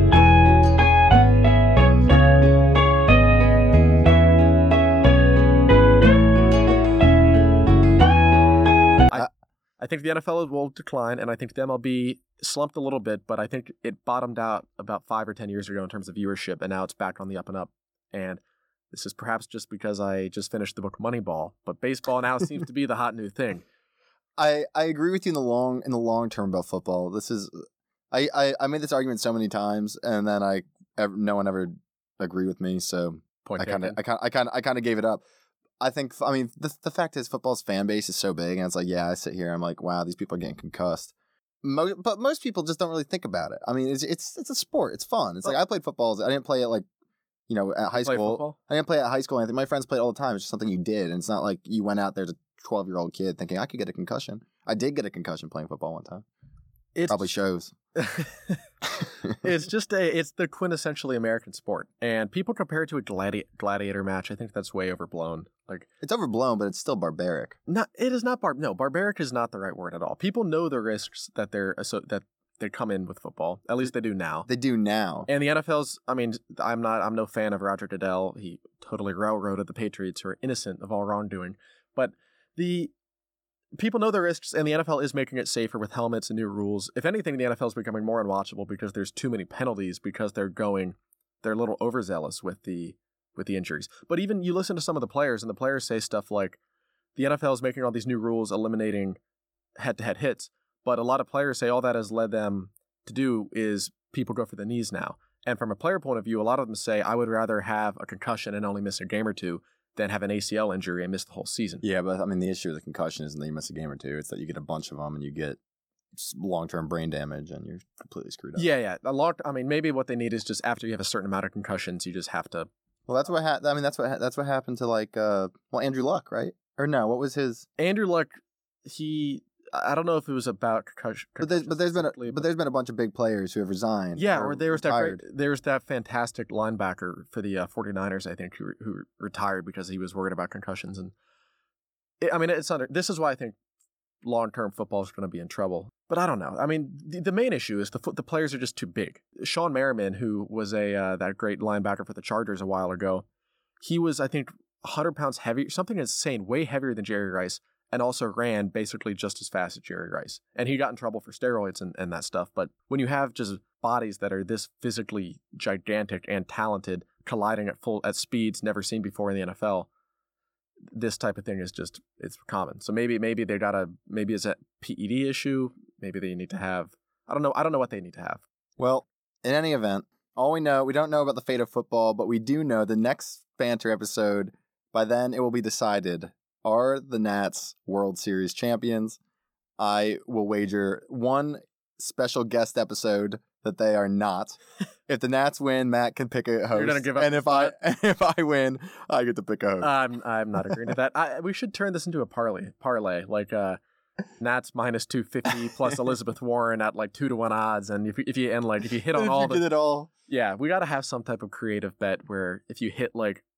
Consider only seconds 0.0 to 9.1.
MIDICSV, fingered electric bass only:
0, 0, Header, 1, 2, 480
1, 0, Start_track
1, 0, Key_signature, 4, "major"
1, 0, Tempo, 655738
1, 93, Time_signature, 6, 3, 24, 8
1, 6653, End_track
2, 0, Start_track
2, 0, Title_t, "Fingered electric bass"
2, 0, Program_c, 0, 33
2, 0, Note_on_c, 0, 30, 92
2, 78, Note_off_c, 0, 30, 0
2, 95, Note_on_c, 0, 28, 103
2, 784, Note_off_c, 0, 28, 0
2, 815, Note_on_c, 0, 32, 108
2, 1264, Note_off_c, 0, 32, 0
2, 1293, Note_on_c, 0, 35, 98
2, 1518, Note_off_c, 0, 35, 0
2, 1539, Note_on_c, 0, 37, 101
2, 2225, Note_off_c, 0, 37, 0
2, 2255, Note_on_c, 0, 32, 89
2, 2704, Note_off_c, 0, 32, 0
2, 2733, Note_on_c, 0, 39, 95
2, 2957, Note_off_c, 0, 39, 0
2, 2971, Note_on_c, 0, 40, 104
2, 3662, Note_off_c, 0, 40, 0
2, 3693, Note_on_c, 0, 35, 105
2, 4144, Note_off_c, 0, 35, 0
2, 4175, Note_on_c, 0, 32, 96
2, 4399, Note_off_c, 0, 32, 0
2, 4416, Note_on_c, 0, 33, 102
2, 5105, Note_off_c, 0, 33, 0
2, 5140, Note_on_c, 0, 28, 100
2, 5589, Note_off_c, 0, 28, 0
2, 5618, Note_on_c, 0, 30, 99
2, 5842, Note_off_c, 0, 30, 0
2, 5857, Note_on_c, 0, 40, 102
2, 6548, Note_off_c, 0, 40, 0
2, 6575, Note_on_c, 0, 35, 99
2, 6653, Note_off_c, 0, 35, 0
2, 6653, End_track
0, 0, End_of_file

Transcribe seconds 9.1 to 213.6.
I- I, think the NFL will decline, and I think the MLB slumped a little bit, but I think it bottomed out about five or ten years ago in terms of viewership, and now it's back on the up and up. And This is perhaps just because I just finished the book Moneyball, but baseball now seems to be the hot new thing. I, I agree with you in the long in the long term about football. This is I, I, I made this argument so many times, and then I ever, no one ever agreed with me. So Point I kind of. I kind I kind I kind of gave it up. I think I mean the the fact is football's fan base is so big, and it's like yeah, I sit here, I'm like wow, these people are getting concussed. Mo- but most people just don't really think about it. I mean, it's it's it's a sport. It's fun. It's like I played football. I didn't play it like you know at high school. football? I didn't play at high school. Anything. My friends played all the time. It's just something you did, and it's not like you went out there as a twelve year old kid thinking I could get a concussion. I did get a concussion playing football one time. It Probably shows. it's just a it's the quintessentially American sport, and people compare it to a gladi- gladiator match. I think that's way overblown. Like, It's overblown, but it's still barbaric. not it is not bar. No, barbaric is not the right word at all. People know the risks that they're so that they come in with football. At least they do now. They do now. And the NFL's, I mean, I'm not, I'm no fan of Roger Goodell. He totally railroaded the Patriots who are innocent of all wrongdoing. But the people know the risks, and the NFL is making it safer with helmets and new rules. If anything, the NFL is becoming more unwatchable because there's too many penalties because they're going, they're a little overzealous with the with the injuries. But even you listen to some of the players, and the players say stuff like, the NFL is making all these new rules eliminating head-to-head hits. But a lot of players say all that has led them to do is people go for the knees now. And from a player point of view, a lot of them say, I would rather have a concussion and only miss a game or two than have an ACL injury and miss the whole season. Yeah, but I mean, the issue with the concussion isn't that you miss a game or two. It's that you get a bunch of them and you get long term brain damage and you're completely screwed up. Yeah, yeah. A lot, I mean, maybe what they need is just after you have a certain amount of concussions, you just have to. Well, that's what ha- I mean. That's what ha- that's what happened to like uh well Andrew Luck, right? Or no, what was his? Andrew Luck, he. I don't know if it was about concussion. But there's but there's been a, but there's been a bunch of big players who have resigned. Yeah, or there was that retired. great, there was that fantastic linebacker for the uh, 49ers, I think, who, who retired because he was worried about concussions. And it, I mean, it's under. This is why I think long term football is going to be in trouble. But I don't know. I mean, the, the main issue is the the players are just too big. Shawne Merriman, who was a uh, that great linebacker for the Chargers a while ago, he was I think 100 pounds heavy, something insane, way heavier than Jerry Rice, and also ran basically just as fast as Jerry Rice. And he got in trouble for steroids and, and that stuff. But when you have just bodies that are this physically gigantic and talented colliding at full at speeds never seen before in the NFL, this type of thing is just it's common. So maybe maybe they got a maybe it's a PED issue. Maybe they need to have I don't know I don't know what they need to have. Well, in any event, all we know, we don't know about the fate of football, but we do know the next banter episode, by then it will be decided are the Nats World Series champions? I will wager one special guest episode that they are not. if the Nats win, Matt can pick a host. You're gonna give up and if I if I win, I get to pick a host. I'm I'm not agreeing to that. I, we should turn this into a parlay parlay like uh Nats minus 250 plus Elizabeth Warren at like 2 to 1 odds and if you, if you and like if you hit on all you the all. Yeah, we got to have some type of creative bet where if you hit like